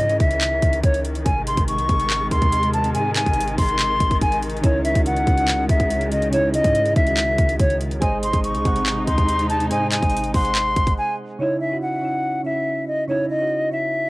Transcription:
Already playing: 808-style bass G#2, string section C#3 D#3 E3, flute D#5
0.09 closed hi-hat
0.20 808-style bass C#2, flute E5, kick, closed hi-hat
0.31 closed hi-hat
0.41 clap, closed hi-hat
0.62 808-style bass C#2, kick, closed hi-hat
0.73 closed hi-hat
0.83 808-style bass C#2, flute C#5, kick, closed hi-hat
0.94 closed hi-hat
1.05 closed hi-hat
1.15 closed hi-hat
1.25 808-style bass G#1, string section C3 G#3, flute G#5, kick, closed hi-hat
1.47 flute C6, closed hi-hat
1.57 808-style bass G#1, kick, closed hi-hat
1.68 flute C#6, closed hi-hat
1.78 808-style bass C2, closed hi-hat
1.89 808-style bass G#1, kick, closed hi-hat
2.00 closed hi-hat
2.10 clap, closed hi-hat
2.31 808-style bass D#2, flute C6, kick, closed hi-hat
2.42 kick, closed hi-hat
2.52 closed hi-hat
2.63 closed hi-hat
2.73 flute A5, closed hi-hat
2.84 closed hi-hat
2.95 808-style bass G#2, flute G#5, closed hi-hat
3.16 flute G#5, clap, closed hi-hat
3.26 808-style bass G#1, kick, closed hi-hat
3.33 closed hi-hat
3.41 closed hi-hat
3.48 closed hi-hat
3.58 808-style bass G#1, flute C6, kick, open hi-hat
3.69 closed hi-hat
3.79 clap, closed hi-hat
4.00 808-style bass G#1, kick, closed hi-hat
4.11 kick, closed hi-hat
4.21 flute G#5, kick, closed hi-hat
4.32 808-style bass A1, closed hi-hat
4.43 closed hi-hat
4.50 closed hi-hat
4.57 closed hi-hat
4.62 808-style bass C#2, synth keys C#3 C#4 D#4 E4, string section C#3 G#3, flute C#5, kick, closed hi-hat
4.85 flute E5, closed hi-hat
4.94 808-style bass C#2, synth keys C#3 C#4 D#4 F#4, kick, closed hi-hat
5.06 flute F#5, closed hi-hat
5.16 closed hi-hat
5.26 808-style bass C#2, synth keys C#3 C#4 D#4 F#4, kick, closed hi-hat
5.38 closed hi-hat
5.48 clap, closed hi-hat
5.69 808-style bass C#2, flute E5, kick, closed hi-hat
5.80 kick, closed hi-hat
5.90 closed hi-hat
6.01 closed hi-hat
6.12 flute D#5, closed hi-hat
6.22 closed hi-hat
6.31 synth keys C#3 C#4 D#4 E4, flute C#5, closed hi-hat
6.54 flute D#5, closed hi-hat
6.63 808-style bass G#2, synth keys C#3 C#4 D#4 E4, kick, closed hi-hat
6.75 closed hi-hat
6.86 closed hi-hat
6.94 808-style bass C#2, synth keys C#3 C#4 D#4 E4, flute E5, kick, closed hi-hat
7.05 synth keys C#3 D#3 C#4 F#4, closed hi-hat
7.17 clap, closed hi-hat
7.38 808-style bass C#2, kick, closed hi-hat
7.49 closed hi-hat
7.59 808-style bass C#2, flute C#5, kick, closed hi-hat
7.70 closed hi-hat
7.81 closed hi-hat
7.91 closed hi-hat
7.99 808-style bass G#1, string section C3 G#3 D#4, synth keys G#3 G#4 C5 D#5, flute G#5, kick, closed hi-hat
8.23 flute C6, closed hi-hat
8.32 808-style bass G#1, synth keys G#3 G#4 C5 D#5, kick, closed hi-hat
8.44 flute C#6, closed hi-hat
8.55 808-style bass C2, closed hi-hat
8.64 808-style bass G#1, synth keys G#3 C4 G#4 F#5, kick, closed hi-hat
8.76 closed hi-hat
8.86 clap, closed hi-hat
9.07 808-style bass D#2, flute C6, kick, closed hi-hat
9.18 kick, closed hi-hat
9.29 closed hi-hat
9.39 closed hi-hat
9.49 flute A5, closed hi-hat
9.60 closed hi-hat
9.69 808-style bass G#2, synth keys G#3 G#4 C5 D#5, flute G#5, closed hi-hat
9.92 flute G#5, clap, closed hi-hat
10.00 808-style bass G#1, synth keys G#3 G#4 C5 D#5, kick, closed hi-hat
10.10 closed hi-hat
10.17 closed hi-hat
10.24 closed hi-hat
10.33 808-style bass G#1, synth keys G#3 G#4 C5 F#5, flute C6, kick, open hi-hat
10.43 synth keys G#3 G#4 C5 F#5, closed hi-hat
10.55 clap, closed hi-hat
10.76 808-style bass G#1, kick, closed hi-hat
10.87 kick, closed hi-hat
10.98 flute G#5
11.39 synth keys C#3 C#4 D#4 E4, flute C#5
11.61 flute E5
11.70 synth keys C#3 C#4 D#4 F#4
11.82 flute F#5
12.02 synth keys C#3 C#4 D#4 E4
12.43 synth keys C#3 C#4 E4, flute E5
12.88 flute D#5
13.08 synth keys C#3 C#4 D#4 E4, flute C#5
13.30 flute D#5
13.39 synth keys C#3 C#4 D#4 F#4
13.70 synth keys C#3 C#4 E4, flute E5

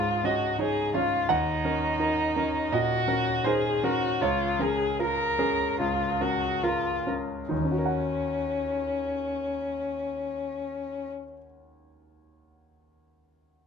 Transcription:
Already playing: grand piano C#2 G#2 C#4 D#4 G#4 C#5, violin F4
0.24 grand piano C#4 C#5 D#5, violin F#4
0.59 grand piano D#4 C#5, violin G#4
0.94 grand piano C#4 C#5 F5, violin F4
1.29 grand piano D#2 F#5, violin D#4
1.65 grand piano C#4 A#4
1.99 grand piano D#4 A#4
2.36 grand piano C#4 A#4
2.72 grand piano A#2 D#5, violin F#4
3.08 grand piano C#4 A#4
3.44 grand piano D#4 A#4 C5, violin G#4
3.83 grand piano C#4 A#4, violin F#4
4.21 grand piano C#2 C#5, violin F4
4.59 grand piano C#4 A#4, violin G#4
4.99 grand piano F4 A#4, violin A#4
5.39 grand piano C#4 G#4 A#4
5.80 grand piano C#2, violin F4
6.21 grand piano C#4 A#4, violin F#4
6.64 grand piano F4 A#4, violin F4
7.07 grand piano C#4 A#4
7.49 grand piano D#2 D#4, violin C#4
7.58 grand piano D#3
7.65 grand piano C#4
7.72 grand piano F#4
7.79 grand piano A#4
7.86 grand piano F#5

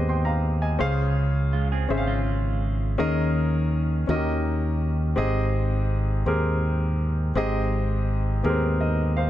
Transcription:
Already playing: fingered electric bass D#2, grand piano G#2 B3 C4 G4 G#4 D#5
0.09 grand piano G5 C6
0.25 grand piano F5 A#5
0.62 grand piano D#5 G#5
0.79 fingered electric bass C#2, grand piano C#3 C#4 G#4 C5 F5
1.53 clean electric guitar G#3 F4
1.72 clean electric guitar C4 G#4
1.89 fingered electric bass G#1, grand piano C#4 G#4 C5 E5
1.98 grand piano F5
2.07 clean electric guitar G#3 F4
2.98 fingered electric bass D#2, grand piano D#3 C#4 G#4 A#4 D#5
4.07 fingered electric bass D#2, grand piano D#3 C#4 F#4 A#4 D#5
4.14 grand piano G4
5.16 fingered electric bass G#1, grand piano G#2 C4 G4 G#4 D#5
6.26 fingered electric bass D#2, grand piano C4 G4 G#4 A#4
7.35 fingered electric bass G#1, grand piano G#2 C4 G4 G#4 D#5
8.43 fingered electric bass D#2, grand piano B3 G4 G#4 A#4
8.49 grand piano C4
8.81 grand piano A#4 D#5
9.17 grand piano C5 F5

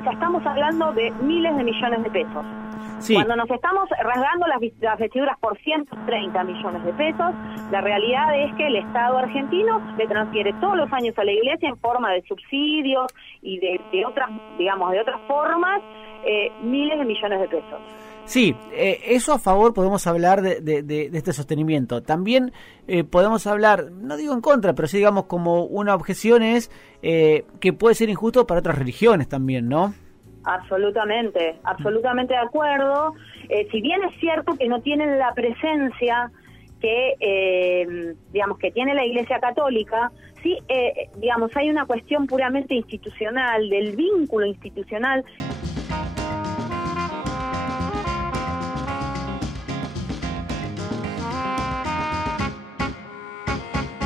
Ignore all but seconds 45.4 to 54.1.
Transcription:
Already playing: clean electric guitar F3 G#3 C4 F4
45.48 muted fingered electric bass stroke, snare, high conga
45.62 fingered electric bass D#2, clean electric guitar F3, open hi-hat, low conga, shekere
45.76 clean electric guitar D#3, kick, snare, ride bell, shekere
45.89 fingered electric bass F2, clean electric guitar D#3 G#3 C4 F4, tenor saxophone G#3, trombone D#4, kick, ride bell, claves, shekere
46.03 kick, snare
46.16 clean electric guitar D#3 G#3 C4 F4, tenor saxophone G#3, trombone D#4, muted clean electric guitar stroke, kick, snare, ride bell, high conga, shekere
46.30 fingered electric bass G#2, high conga, claves, shekere
46.44 clean electric guitar F3, ride bell, shekere
46.58 fingered electric bass A#2, clean electric guitar D#3, snare
46.69 clean electric guitar D#3 G#3 C4 F4, tenor saxophone C4, trombone F4, open hi-hat, low conga, claves, shekere
46.84 fingered electric bass F2, clean electric guitar D#3, ride bell, high conga, shekere
46.96 clean electric guitar F3, tenor saxophone C4, trombone F4, ride bell, claves
47.00 shekere
47.08 clean electric guitar G3 F4, trombone D#4, muted fingered electric bass stroke
47.12 tenor saxophone A#3, clean electric guitar C4, muted clean electric guitar stroke
47.23 fingered electric bass C2, clean electric guitar D#3, tenor saxophone G#3, trombone C4, snare, ride bell, high conga, shekere
47.39 kick, snare, ride bell, shekere
47.52 fingered electric bass F2, clean electric guitar D#3 F3 G#3 C4 F4, ride bell, claves, shekere
47.68 snare, high conga
47.79 fingered electric bass F2, clean electric guitar F3, ride bell, low conga, shekere
47.90 clean electric guitar D#3, tenor saxophone D#4, trombone G#4, kick
47.95 snare, ride bell, shekere
48.04 fingered electric bass C#2, clean electric guitar G#3 C4 F4, tenor saxophone C#4, trombone F4, kick, snare, ride bell, claves, shekere
48.20 kick
48.32 clean electric guitar D#3 G#3 C4 F4, tenor saxophone G#3, trombone C4, kick, snare, ride bell, high conga, shekere
48.47 fingered electric bass F2, snare, high conga, low conga, claves, shekere
48.60 clean electric guitar F3, ride bell, shekere
48.74 fingered electric bass C#2, clean electric guitar D#3, snare
48.86 tenor saxophone G#3, clean electric guitar G#3 C4 F4, trombone C#4, open hi-hat, low conga, claves, shekere
49.01 fingered electric bass C2, clean electric guitar D#3, high conga, shekere
49.15 clean electric guitar F3, ride bell, claves, shekere
49.27 clean electric guitar G3 C4 F4
49.41 fingered electric bass C#2, clean electric guitar D#3, kick, snare, ride bell, high conga, shekere
49.55 kick, snare, ride bell, shekere
49.68 fingered electric bass C#3, clean electric guitar F3 G#3 C4 F4, ride bell, claves, shekere
49.81 muted fingered electric bass stroke, snare, high conga
49.95 fingered electric bass C2, clean electric guitar F3, open hi-hat, high conga, low conga, shekere
50.09 clean electric guitar D#3, kick, snare, ride bell, shekere
50.22 fingered electric bass F2, clean electric guitar D#3 G#3 C4 F4, kick, ride bell, claves, shekere
50.36 kick
50.49 clean electric guitar D#3 G#3 C4 F4, kick, snare, ride bell, high conga, shekere
50.63 fingered electric bass G#2, snare, high conga, claves, shekere
50.77 tenor saxophone D#3, clean electric guitar F3, trombone G#3, ride bell, shekere
50.91 fingered electric bass A#2, clean electric guitar D#3, snare
51.03 clean electric guitar D#3 G#3 C4 F4, muted fingered electric bass stroke, open hi-hat, low conga, claves, shekere
51.17 fingered electric bass F2, clean electric guitar D#3, tenor saxophone F3, trombone A#3, ride bell, high conga, shekere
51.31 clean electric guitar F3, tenor saxophone G#3, trombone C4, ride bell, high conga, claves, shekere
51.44 clean electric guitar G3 G#3 C4 F4, muted fingered electric bass stroke
51.57 fingered electric bass C2, clean electric guitar D#3, snare, ride bell, high conga, shekere
51.71 muted fingered electric bass stroke, kick, snare, ride bell, shekere
51.84 fingered electric bass F2, clean electric guitar D#3 F3 G#3 C4 F4, tenor saxophone G#3, trombone D#4, ride bell, claves, shekere
51.99 snare, high conga
52.11 fingered electric bass F2, clean electric guitar F3, ride bell, low conga, shekere
52.25 clean electric guitar D#3, muted fingered electric bass stroke, kick, snare, ride bell, shekere
52.38 fingered electric bass C#2, clean electric guitar C#3 F3 G#3 C4 C#4, tenor saxophone G#3, trombone C#4, kick, snare, low conga, claves, shekere
52.79 fingered electric bass C#2, clean electric guitar C#3 F3 G#3 C4 C#4, tenor saxophone G#3, trombone C#4, kick, snare, low conga, claves, shekere
52.92 baritone saxophone F3
53.05 baritone saxophone G#3
53.47 fingered electric bass C#2, clean electric guitar C#3 F3 G#3 C4 C#4, tenor saxophone G#3, trombone C#4, kick, snare, low conga, claves, shekere
53.59 baritone saxophone A#3
53.74 fingered electric bass C#2, clean electric guitar C#3 F3 G#3 C4 C#4, tenor saxophone G#3, trombone C#4, kick, snare, low conga, claves, shekere
54.00 fingered electric bass C#2, clean electric guitar C#3 F3 G#3 C4 C#4, trombone C#4, kick, claves, shekere

